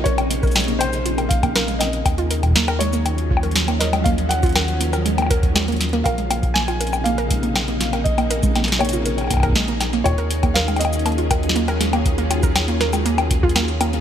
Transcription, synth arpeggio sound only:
X:1
M:4/4
L:1/16
Q:1/4=120
K:Ebdor
V:1 name="Synth arpeggio sound"
B z B, B A, B, z2 F B z B, B A, B, z | z F B z B, B A, B, z2 F B z B, B A, | B, z2 F B z B, B A, B, B z A, B, z B, | B A, B, z B, F B z B, B A, B, z B, F B |
z B, B A, B, z B, F B z B, B A, B, z B, | F B z B, B A, B, z B, F B z B, B A, B, | z B, F B z B, B A, B, z2 F B, z B, B, |]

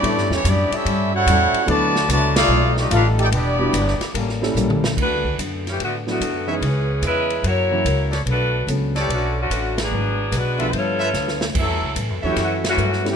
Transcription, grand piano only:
X:1
M:4/4
L:1/8
Q:"Swing" 1/4=146
K:D
V:1 name="Grand piano"
[G,B,CEA] z6 z | [F,B,DEA] z6 z | z [G,B,DEF] z3 [G,_B,CEA]3 | z4 z [F,A,B,DE] z [E,^G,B,C_E] |
z4 z [E,F,^A,CE] z2 | z2 [D,F,A,B,C] z4 z | z3 [D,=F,A,B,e]3 z2 | z3 [E,F,A,CE]3 z [G,A,B,CE] |]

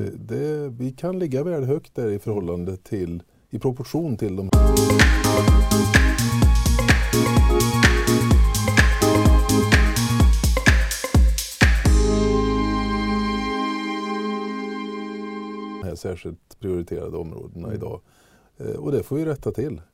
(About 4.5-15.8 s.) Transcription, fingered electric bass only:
X:1
M:4/4
L:1/16
Q:"Swing 16ths" 1/4=127
K:Ab
V:1 name="Fingered electric bass" clef=bass
A,,, z A,, A,, A,,, z A,, A,, A,,, z A,, A,, A,,, z B,, B,, | B,,, z B,, B,, B,,, z B,, B,, B,,, z B,, B,, B,,, z B,, B,, | A,,, z A,, A,, A,,, z A,, A,, A,,, z A,, A,, A,,, z B,, B,, | z12 z2 A,,,2- |
A,,,12 z4 | z16 |]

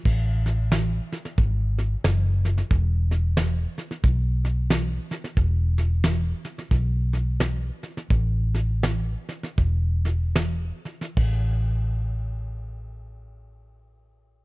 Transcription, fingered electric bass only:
X:1
M:4/4
L:1/8
Q:"Swing" 1/4=88
K:Emix
V:1 name="Fingered electric bass" clef=bass
A,,,4 G,,,2 F,,,2 | E,,,4 B,,,4 | E,,,4 B,,,4 | A,,,4 E,,,4 |
A,,,8 |]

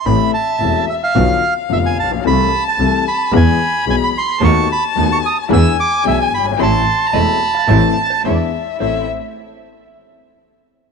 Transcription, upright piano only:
X:1
M:4/4
L:1/16
Q:1/4=110
K:Am
V:1 name="Upright piano" clef=bass
[A,,,A,,C,E,A,E]2 z2 [E,,,E,,C,E,A,E]2 z2 [B,,,B,,D,F,B,F]2 z2 [F,,,F,,D,F,B,F]2 z/2 A,,,/2 _B,,,/2 =B,,,/2 | [C,,C,E,A,CA]2 z2 [C,,C,E,A,CA]2 z2 [E,,E,^G,B,^G]2 z2 [B,,,B,,E,G,B,G]2 z2 | [^D,,^D,A,B,^F]2 z2 [D,,D,A,B,F]2 z2 [E,,E,B,=D^G]2 z2 [B,,,B,,E,B,DG]2 z/2 ^F,,,/2 =G,,,/2 ^G,,,/2 | [A,,,A,,E,A,CA]2 z2 [E,,,E,,E,A,CA]2 z2 [A,,,A,,E,A,CA]2 z2 [E,,E,B,D^G]2 z2 |
[A,,,CEA]2 z12 z2 |]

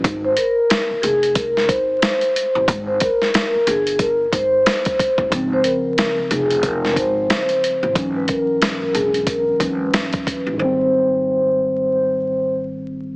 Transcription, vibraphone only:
X:1
M:4/4
L:1/16
Q:"Swing 16ths" 1/4=91
K:Ab
V:1 name="Vibraphone"
z c B2 B2 A2 B2 c6 | z c B2 B2 A2 B2 c6 | z c B2 B2 A2 B2 c6 | z =B _B2 B2 ^G2 B2 =B6 |
c12 z4 |]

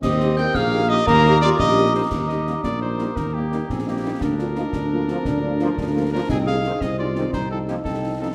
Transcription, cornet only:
X:1
M:6/8
L:1/8
Q:3/8=115
K:Eb
V:1 name="Cornet"
e2 g f2 e | B2 d e2 c | B e2 d c2 | B G2 A G2 |
B6- | B4- B B | A f2 e d2 | c =A G A2 A |]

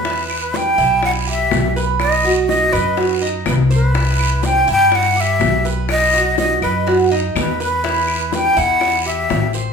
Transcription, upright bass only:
X:1
M:4/4
L:1/8
Q:1/4=123
K:Em
V:1 name="Upright bass" clef=bass
E,,3 B,,,3 B,,,2- | B,,,3 F,,3 C,,2- | C,,3 G,,3 B,,,2- | B,,,3 F,,3 E,,2- |
E,,3 E,,3 A,,,2 |]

